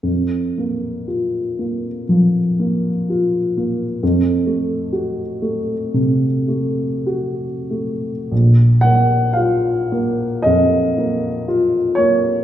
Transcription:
0, 0, Header, 1, 2, 480
1, 0, Start_track
1, 0, Tempo, 1048951
1, 18, Time_signature, 4, 2, 24, 8
1, 497, Tempo, 996678
1, 1457, Tempo, 927357
1, 2417, Tempo, 1001669
1, 2897, Tempo, 1132075
1, 3377, Tempo, 1244813
1, 3857, Tempo, 1067616
1, 4817, Tempo, 1020408
1, 5751, End_track
2, 0, Start_track
2, 0, Title_t, "Grand piano"
2, 0, Program_c, 0, 0
2, 14, Note_on_c, 0, 41, 32
2, 115, Control_c, 0, 64, 127
2, 266, Note_on_c, 0, 58, 33
2, 493, Note_on_c, 0, 65, 32
2, 641, Note_off_c, 0, 58, 0
2, 739, Note_on_c, 0, 58, 31
2, 875, Note_off_c, 0, 65, 0
2, 953, Note_off_c, 0, 41, 0
2, 980, Note_on_c, 0, 53, 37
2, 1123, Note_off_c, 0, 58, 0
2, 1224, Note_on_c, 0, 58, 35
2, 1365, Note_off_c, 0, 53, 0
2, 1466, Note_on_c, 0, 65, 40
2, 1610, Note_off_c, 0, 58, 0
2, 1713, Note_on_c, 0, 58, 37
2, 1854, Note_off_c, 0, 65, 0
2, 1947, Note_off_c, 0, 58, 0
2, 1950, Note_on_c, 0, 41, 47
2, 1952, Control_c, 0, 64, 0
2, 2030, Control_c, 0, 64, 127
2, 2173, Note_on_c, 0, 57, 37
2, 2412, Note_on_c, 0, 66, 40
2, 2554, Note_off_c, 0, 57, 0
2, 2650, Note_on_c, 0, 57, 46
2, 2795, Note_off_c, 0, 66, 0
2, 2881, Note_off_c, 0, 41, 0
2, 2899, Note_on_c, 0, 48, 43
2, 3033, Note_off_c, 0, 57, 0
2, 3128, Note_on_c, 0, 57, 36
2, 3276, Note_off_c, 0, 48, 0
2, 3376, Note_on_c, 0, 66, 41
2, 3523, Note_off_c, 0, 57, 0
2, 3623, Note_on_c, 0, 57, 30
2, 3772, Note_off_c, 0, 66, 0
2, 3856, Note_off_c, 0, 57, 0
2, 3858, Note_on_c, 0, 34, 36
2, 3865, Control_c, 0, 64, 0
2, 3949, Control_c, 0, 64, 127
2, 4081, Note_on_c, 0, 78, 67
2, 4095, Note_on_c, 0, 58, 28
2, 4315, Note_on_c, 0, 77, 45
2, 4326, Note_off_c, 0, 78, 0
2, 4331, Note_on_c, 0, 65, 27
2, 4477, Note_off_c, 0, 58, 0
2, 4579, Note_on_c, 0, 58, 33
2, 4720, Note_off_c, 0, 65, 0
2, 4800, Note_off_c, 0, 34, 0
2, 4806, Note_on_c, 0, 75, 64
2, 4809, Note_off_c, 0, 77, 0
2, 4821, Note_on_c, 0, 41, 36
2, 4969, Note_off_c, 0, 58, 0
2, 5065, Note_on_c, 0, 58, 28
2, 5205, Note_off_c, 0, 41, 0
2, 5303, Note_on_c, 0, 65, 36
2, 5442, Note_off_c, 0, 58, 0
2, 5524, Note_on_c, 0, 73, 60
2, 5530, Note_off_c, 0, 75, 0
2, 5539, Note_on_c, 0, 58, 30
2, 5684, Note_off_c, 0, 65, 0
2, 5751, Note_off_c, 0, 58, 0
2, 5751, Note_off_c, 0, 73, 0
2, 5751, End_track
0, 0, End_of_file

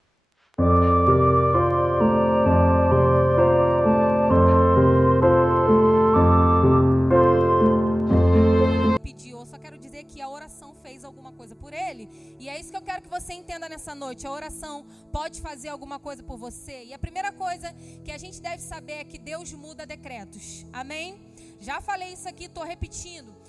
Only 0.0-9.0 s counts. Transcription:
0, 0, Header, 1, 8, 480
1, 0, Start_track
1, 0, Key_signature, -1, "major"
1, 0, Tempo, 947867
1, 302, Time_signature, 4, 2, 24, 8
1, 779, Tempo, 921659
1, 3179, Tempo, 981997
1, 4560, End_track
2, 0, Start_track
2, 0, Title_t, "Flute"
2, 0, Program_c, 0, 73
2, 302, Note_on_c, 0, 86, 27
2, 777, Note_on_c, 0, 84, 29
2, 784, Note_off_c, 0, 86, 0
2, 1021, Note_on_c, 0, 82, 28
2, 1029, Note_off_c, 0, 84, 0
2, 1256, Note_on_c, 0, 81, 28
2, 1264, Note_off_c, 0, 82, 0
2, 1497, Note_on_c, 0, 84, 32
2, 1505, Note_off_c, 0, 81, 0
2, 1740, Note_on_c, 0, 82, 32
2, 1748, Note_off_c, 0, 84, 0
2, 1975, Note_off_c, 0, 82, 0
2, 1978, Note_on_c, 0, 81, 33
2, 2221, Note_on_c, 0, 84, 35
2, 2228, Note_off_c, 0, 81, 0
2, 2689, Note_off_c, 0, 84, 0
2, 2692, Note_on_c, 0, 84, 38
2, 3173, Note_on_c, 0, 86, 39
2, 3180, Note_off_c, 0, 84, 0
2, 3509, Note_off_c, 0, 86, 0
2, 3650, Note_on_c, 0, 84, 38
2, 3958, Note_off_c, 0, 84, 0
2, 4560, End_track
3, 0, Start_track
3, 0, Title_t, "Cor anglais"
3, 0, Program_c, 1, 69
3, 304, Note_on_c, 1, 74, 28
3, 2216, Note_on_c, 1, 72, 30
3, 2224, Note_off_c, 1, 74, 0
3, 2692, Note_off_c, 1, 72, 0
3, 2695, Note_on_c, 1, 69, 38
3, 3497, Note_off_c, 1, 69, 0
3, 3655, Note_on_c, 1, 72, 36
3, 3961, Note_off_c, 1, 72, 0
3, 4560, End_track
4, 0, Start_track
4, 0, Title_t, "Violin section"
4, 0, Program_c, 2, 48
4, 4140, Note_on_c, 2, 72, 47
4, 4560, Note_off_c, 2, 72, 0
4, 4560, End_track
5, 0, Start_track
5, 0, Title_t, "Clarinet"
5, 0, Program_c, 3, 71
5, 303, Note_on_c, 3, 69, 31
5, 526, Note_off_c, 3, 69, 0
5, 545, Note_on_c, 3, 70, 28
5, 782, Note_on_c, 3, 72, 29
5, 790, Note_off_c, 3, 70, 0
5, 2218, Note_on_c, 3, 69, 38
5, 2226, Note_off_c, 3, 72, 0
5, 2455, Note_on_c, 3, 70, 36
5, 2463, Note_off_c, 3, 69, 0
5, 2693, Note_off_c, 3, 70, 0
5, 2697, Note_on_c, 3, 72, 40
5, 2932, Note_on_c, 3, 69, 40
5, 2940, Note_off_c, 3, 72, 0
5, 3511, Note_off_c, 3, 69, 0
5, 3650, Note_on_c, 3, 69, 35
5, 3958, Note_off_c, 3, 69, 0
5, 4560, End_track
6, 0, Start_track
6, 0, Title_t, "Viola section"
6, 0, Program_c, 4, 48
6, 4140, Note_on_c, 4, 69, 36
6, 4560, Note_off_c, 4, 69, 0
6, 4560, End_track
7, 0, Start_track
7, 0, Title_t, "Grand piano"
7, 0, Program_c, 5, 0
7, 295, Note_on_c, 5, 41, 31
7, 404, Control_c, 5, 64, 127
7, 544, Note_on_c, 5, 48, 24
7, 782, Note_on_c, 5, 72, 26
7, 783, Note_on_c, 5, 65, 25
7, 924, Note_off_c, 5, 48, 0
7, 999, Note_off_c, 5, 72, 0
7, 1000, Note_off_c, 5, 65, 0
7, 1020, Note_on_c, 5, 57, 24
7, 1231, Note_off_c, 5, 41, 0
7, 1257, Note_on_c, 5, 41, 28
7, 1398, Note_off_c, 5, 57, 0
7, 1495, Note_on_c, 5, 48, 26
7, 1734, Note_on_c, 5, 65, 28
7, 1739, Note_on_c, 5, 72, 31
7, 1881, Note_off_c, 5, 48, 0
7, 1956, Note_off_c, 5, 65, 0
7, 1958, Note_off_c, 5, 72, 0
7, 1981, Note_on_c, 5, 57, 27
7, 2196, Note_off_c, 5, 41, 0
7, 2217, Note_on_c, 5, 41, 38
7, 2225, Control_c, 5, 64, 0
7, 2297, Control_c, 5, 64, 127
7, 2362, Note_off_c, 5, 57, 0
7, 2460, Note_on_c, 5, 48, 29
7, 2700, Note_on_c, 5, 65, 33
7, 2701, Note_on_c, 5, 72, 35
7, 2840, Note_off_c, 5, 48, 0
7, 2916, Note_off_c, 5, 65, 0
7, 2917, Note_off_c, 5, 72, 0
7, 2936, Note_on_c, 5, 57, 33
7, 3158, Note_off_c, 5, 41, 0
7, 3182, Note_on_c, 5, 41, 41
7, 3320, Note_off_c, 5, 57, 0
7, 3416, Note_on_c, 5, 48, 32
7, 3647, Note_on_c, 5, 65, 32
7, 3650, Note_on_c, 5, 72, 35
7, 3800, Note_off_c, 5, 48, 0
7, 3876, Note_off_c, 5, 65, 0
7, 3877, Note_off_c, 5, 72, 0
7, 3892, Note_on_c, 5, 57, 30
7, 4124, Note_off_c, 5, 41, 0
7, 4135, Note_on_c, 5, 41, 35
7, 4138, Note_off_c, 5, 57, 0
7, 4150, Control_c, 5, 64, 0
7, 4235, Control_c, 5, 64, 127
7, 4253, Note_on_c, 5, 57, 25
7, 4376, Note_on_c, 5, 72, 24
7, 4447, Note_off_c, 5, 57, 0
7, 4494, Note_on_c, 5, 57, 28
7, 4560, Note_off_c, 5, 41, 0
7, 4560, Note_off_c, 5, 57, 0
7, 4560, Note_off_c, 5, 72, 0
7, 4560, End_track
8, 0, Start_track
8, 0, Title_t, "Cello section"
8, 0, Program_c, 6, 48
8, 4136, Note_on_c, 6, 41, 38
8, 4524, Note_off_c, 6, 41, 0
8, 4560, End_track
0, 0, End_of_file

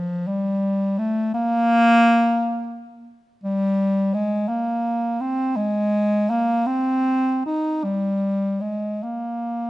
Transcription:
0, 0, Header, 1, 2, 480
1, 0, Start_track
1, 0, Tempo, 705053
1, 917, Time_signature, 6, 3, 24, 8
1, 3308, Tempo, 727273
1, 4268, Tempo, 765306
1, 5708, Tempo, 886263
1, 6296, End_track
2, 0, Start_track
2, 0, Title_t, "Bass clarinet"
2, 0, Program_c, 0, 71
2, 0, Note_on_c, 0, 53, 92
2, 186, Note_on_c, 0, 55, 101
2, 196, Note_off_c, 0, 53, 0
2, 670, Note_on_c, 0, 57, 96
2, 680, Note_off_c, 0, 55, 0
2, 908, Note_off_c, 0, 57, 0
2, 912, Note_on_c, 0, 58, 127
2, 2086, Note_off_c, 0, 58, 0
2, 2337, Note_on_c, 0, 55, 107
2, 2817, Note_on_c, 0, 56, 114
2, 2827, Note_off_c, 0, 55, 0
2, 3050, Note_on_c, 0, 58, 97
2, 3061, Note_off_c, 0, 56, 0
2, 3537, Note_on_c, 0, 60, 106
2, 3547, Note_off_c, 0, 58, 0
2, 3769, Note_on_c, 0, 56, 118
2, 3779, Note_off_c, 0, 60, 0
2, 4257, Note_on_c, 0, 58, 109
2, 4267, Note_off_c, 0, 56, 0
2, 4487, Note_on_c, 0, 60, 109
2, 4496, Note_off_c, 0, 58, 0
2, 4981, Note_off_c, 0, 60, 0
2, 4986, Note_on_c, 0, 63, 96
2, 5223, Note_on_c, 0, 55, 98
2, 5232, Note_off_c, 0, 63, 0
2, 5707, Note_on_c, 0, 56, 80
2, 5715, Note_off_c, 0, 55, 0
2, 5937, Note_on_c, 0, 58, 79
2, 5945, Note_off_c, 0, 56, 0
2, 6296, Note_off_c, 0, 58, 0
2, 6296, End_track
0, 0, End_of_file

